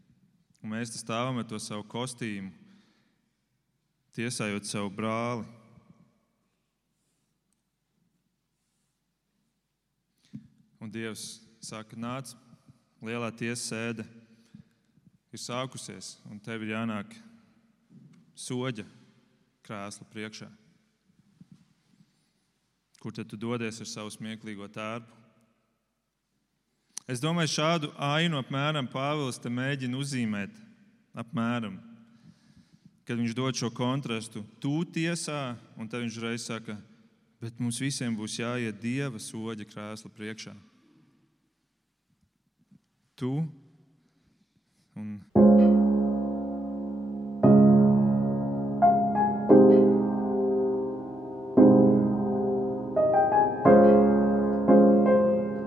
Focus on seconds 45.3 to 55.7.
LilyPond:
<<
  \new Staff \with { instrumentName = "Upright piano" } { \time 6/8 \key des \lydian \tempo 4. = 58 << { r2. | r2 f''8 aes''8 | r2. | r2 ees''16 g''16 aes''8 |
r2 c''4 | } \\ { <aes des' f' c''>2. | <aes des' f' ees''>2. | <aes ees' g' c''>2. | <g aes ees' c''>2. |
<aes des' f' c''>4 r8 <aes des' f' c''>4 r8 | } >> }
  \new Staff \with { instrumentName = "Upright piano" } { \clef bass \time 6/8 \key des \lydian <des, des>2. | <des, des>2. | <c, c>2. | <c, c>2. |
<des, des>2. | }
>>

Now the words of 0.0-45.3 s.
Un mēs stāvam ar to savu kostīmu, tiesājot savu brāli. Un Dievs saka, nāc, lielā tiesa sēde ir sākusies, un tev ir jānāk soļa krēsla priekšā. Kur tad tu dodies ar savu smieklīgo tērpu? Es domāju, šādu ainu apmēram Pāvils te mēģina uzzīmēt. Apmēram. Kad viņš dod šo kontrastu, tu tiesā, un tad viņš reiz saka, bet mums visiem būs jāiet dieva soļa krēsla priekšā. Tu un